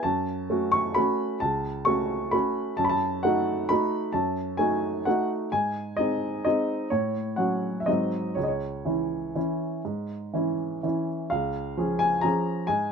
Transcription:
0.03 F#2 A5
0.50 A3 C#4 F#4
0.72 C#6
0.94 A3 C#4 F#4 B5
1.40 C#2 A5
1.85 A3 C#4 F#4 C#6
2.31 A3 C#4 F#4 B5
2.77 F#2 A5
2.84 B5
2.89 A5
3.23 A3 D#4 F#4 F#5
3.69 A3 D#4 F#4 B5
4.13 F#2 A5
4.57 A3 D#4 F#4 G#5
5.05 A3 D#4 F#4 F#5
5.52 G#2 G#5
5.97 G#3 C4 D#4 D#5
6.45 G#3 C4 D#4 D#5
6.90 A2 C#5
7.36 F#3 C#4 F#4 F#5
7.80 E5
7.86 G#2 F#3 C4 D#4 D#5
8.35 C#2 C#5
8.43 D#5
8.48 C#5
8.85 E3 C#4 E4
9.35 E3 C#4 E4
9.85 G#2
10.34 E3 C#4 E4
10.83 E3 C#4 E4
11.30 C#2 F5
11.77 F3 C#4 G#4
11.99 G#5
12.21 F3 C#4 G#4 A#5
12.67 G#2 G#5

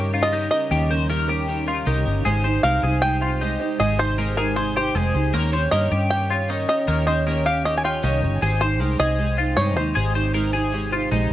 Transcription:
Already playing: G2 C#3 D#3 G3 C#4 D#4 G4 A#4 C#5
0.13 C#4 F4 G4 A#4
0.23 D#5
0.32 D#3 C#4 D#4 G4 A#4
0.51 C#4 G4 A#4 D#5
0.71 D#2 D#3 C#4 G4 A#4
0.90 C#4 G4 A#4 C5
1.09 D#3 C#4 G4 A#4
1.28 C#4 G4 A#4
1.47 D#3 C#4 G4 A#4
1.66 C#4 F4 G4 A#4
1.86 C2 D#3 C#4 D#4 G4 A#4
2.05 G1 C#4 G4 A#4
2.25 G#1 C3 G#3 D#4 G4 G#4 C5 G5
2.44 D#4 G4 C5
2.63 C2 G#3 D#4 G4 A#4 C5 F5
2.83 C2 D#4 G4 G#4 C5
3.02 G#3 D#4 G4 C5 G5
3.21 D#4 F4 G4 C5
3.41 G#3 D#4 G4 C5
3.60 D#4 G4 C5
3.79 G#1 G#3 D#4 G4 G#4 C5 D#5
3.98 D#4 G4 C5
4.18 G#3 D#4 G4 A#4 C5
4.37 D#4 G4 G#4 A#4 C5
4.56 G#3 D#4 G4 C5
4.76 D#4 G4 C5
4.95 F1 G#3 D#4 G4 G#4 C5
5.14 C#2 D#4 G4 C5
5.33 D#2 D#3 A#3 C#4 G4 A#4 C#5 G5
5.52 C#4 G4 C5 C#5
5.71 G2 D#3 A#3 C#4 G4 A#4 C#5 D#5
5.91 G2 C#4 G4 C#5
6.10 A#3 C#4 G4 C#5 G5
6.29 C#4 F4 G4 C#5
6.48 D#3 A#3 C#4 D#4 G4 C#5
6.68 C#4 G4 C#5 D#5
6.88 D#2 D#3 A#3 C#4 G4 A#4 C#5
7.07 C#4 G4 C5 C#5 D#5
7.26 D#3 A#3 C#4 G4 A#4 C#5
7.46 C#4 G4 C#5 F5
7.64 A#3 C#4 G4 C#5 D#5
7.78 G#5
7.83 C#4 F4 G4 C#5 G5
8.02 C2 D#3 A#3 C#4 D#4 G4 C#5
8.21 G1 C#4 G4 C#5
8.41 G#1 C3 G#3 D#4 G4 G#4 C5
8.61 D#4 G4 C5
8.79 C2 G#3 D#4 G4 A#4 C5
8.99 C2 D#4 G4 G#4 C5 D#5
9.18 G#3 D#4 G4 C5
9.37 D#4 F4 G4 C5
9.57 G2 G#3 D#4 G4 C5 C#5
9.76 D#2 D#4 G4 C5
9.95 G#1 G#3 D#4 G4 G#4 C5
10.14 D#4 G4 C5
10.33 G#3 D#4 G4 A#4 C5
10.53 D#4 G4 G#4 C5
10.72 G#3 D#4 G4 C5
10.92 D#4 F4 G4 C5
11.11 A#1 G#3 D#4 G4 C5

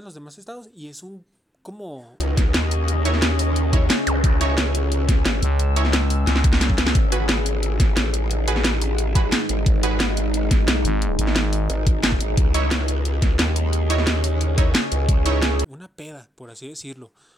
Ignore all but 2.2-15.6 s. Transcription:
Already playing: C#2 C#4 D#4 E4 G#4 C#5 D#5
2.20 closed hi-hat
2.37 C#2, kick, snare, closed hi-hat
2.54 D#2, snare, closed hi-hat
2.71 closed hi-hat
2.88 closed hi-hat
3.05 D#4 E4 C#5, closed hi-hat
3.14 snare
3.22 snare, closed hi-hat
3.39 open hi-hat
3.56 closed hi-hat
3.73 D#4 E4 C#5, kick, closed hi-hat
3.90 snare, closed hi-hat
4.07 C#2, closed hi-hat, zap
4.24 C#2 E6, kick, closed hi-hat
4.41 D#4 E4 C#5, closed hi-hat
4.58 snare, closed hi-hat
4.75 closed hi-hat
4.92 closed hi-hat
5.09 C#2, kick, snare, closed hi-hat
5.26 G#1, snare, closed hi-hat
5.43 C#2, closed hi-hat
5.59 closed hi-hat
5.76 D#4 E4 C#5, closed hi-hat
5.85 snare
5.93 snare, closed hi-hat
6.10 open hi-hat
6.27 C#2, snare, closed hi-hat
6.36 snare
6.44 kick, closed hi-hat
6.53 snare
6.61 snare, closed hi-hat
6.70 kick
6.78 C#2, snare, closed hi-hat
6.87 snare
6.95 G#1 G#3 D#4, kick, closed hi-hat
7.12 F#4 G#4 B4, closed hi-hat
7.29 snare, closed hi-hat
7.46 closed hi-hat
7.63 closed hi-hat
7.80 G#1, kick, snare, closed hi-hat
7.97 A1, snare, closed hi-hat
8.14 closed hi-hat
8.31 closed hi-hat
8.48 F#4 G#4 B4, closed hi-hat
8.56 snare
8.65 snare, closed hi-hat
8.81 open hi-hat
8.98 closed hi-hat
9.15 F#4 G#4 B4, kick, closed hi-hat
9.32 snare, closed hi-hat
9.49 G#1, closed hi-hat
9.66 G#1, kick, closed hi-hat
9.83 F#4 G#4 B4, closed hi-hat
10.00 snare, closed hi-hat
10.17 closed hi-hat
10.34 closed hi-hat
10.51 G#1, kick, snare, closed hi-hat
10.68 B1, snare, closed hi-hat
10.85 G#1, closed hi-hat
11.02 closed hi-hat
11.19 G#1, closed hi-hat
11.27 snare
11.36 snare, closed hi-hat
11.53 open hi-hat
11.70 G#1, closed hi-hat
11.87 kick, closed hi-hat
12.04 snare, closed hi-hat
12.12 kick
12.20 G#1, closed hi-hat
12.37 C#2 C#4 G#4 D#5, kick, closed hi-hat
12.54 D#4 E4 C#5, closed hi-hat
12.71 snare, closed hi-hat
12.88 closed hi-hat
13.05 closed hi-hat
13.22 C#2, kick, snare, closed hi-hat
13.39 D#2, snare, closed hi-hat
13.56 closed hi-hat
13.73 closed hi-hat
13.90 D#4 E4 C#5, closed hi-hat
13.98 snare
14.07 snare, closed hi-hat
14.24 open hi-hat
14.41 closed hi-hat
14.58 D#4 E4 C#5, kick, closed hi-hat
14.75 snare, closed hi-hat
14.92 C#2, closed hi-hat
15.09 C#2 E6, kick, closed hi-hat
15.26 D#4 E4 C#5, closed hi-hat
15.43 snare, closed hi-hat
15.59 closed hi-hat

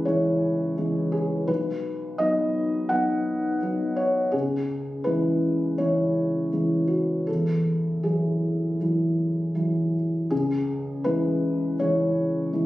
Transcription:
Already playing: C#2 E3 G#3 E4 G#4 B4
0.05 E3 G#3 E4 C#5
0.77 E3 G#3 E4
1.12 G#4
1.48 B1 B4
2.18 F#3 B3 D#4 D#5
2.89 F#3 B3 D#4 F#5
3.62 F#3 B3 D#4
3.96 C#5
4.32 C#2 G#4
5.04 E3 G#3 E4 B4
5.78 E3 G#3 E4 C#5
6.52 E3 G#3 E4
6.87 F#4
7.27 E2 A4
8.03 E3 F#3 E4 G#4
8.80 E3 F#3 E4
9.55 E3 F#3 E4
10.30 C#2 G#4
11.04 E3 G#3 E4 B4
11.79 E3 G#3 E4 C#5
12.53 E3 G#3 E4

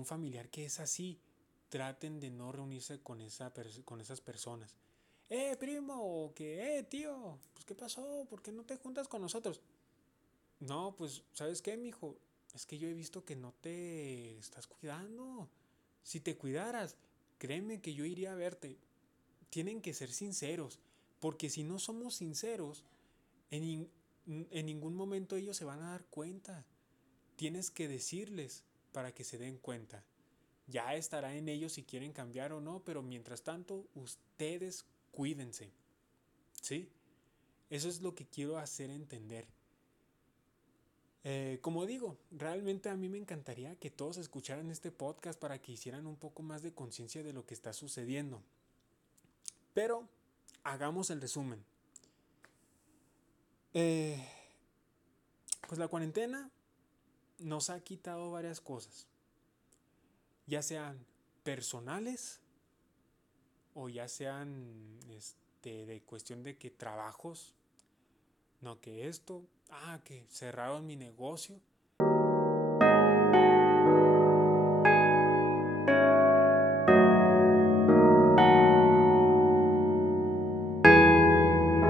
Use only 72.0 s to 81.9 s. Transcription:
Already playing: G4 A#4 D#5
72.81 G#3 D#5
73.33 F#5
73.86 D#4 B4
74.85 G#5
75.88 C#5
76.88 F#3 D#5
77.88 D#4 A#4
78.38 F#5
80.84 E3 G#5
81.82 E4 G#4

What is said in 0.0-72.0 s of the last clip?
familiar que es así, traten de no reunirse con, esa con esas personas. Eh, primo, que, eh, tío, pues qué pasó, ¿por qué no te juntas con nosotros? No, pues, ¿sabes qué, mijo? Es que yo he visto que no te estás cuidando. Si te cuidaras, créeme que yo iría a verte. Tienen que ser sinceros, porque si no somos sinceros, en, en ningún momento ellos se van a dar cuenta. Tienes que decirles para que se den cuenta. Ya estará en ellos si quieren cambiar o no, pero mientras tanto, ustedes cuídense. ¿Sí? Eso es lo que quiero hacer entender. Eh, como digo, realmente a mí me encantaría que todos escucharan este podcast para que hicieran un poco más de conciencia de lo que está sucediendo. Pero hagamos el resumen. Eh, pues la cuarentena nos ha quitado varias cosas, ya sean personales o ya sean este, de cuestión de que trabajos, no que esto, ah, que cerraron mi negocio,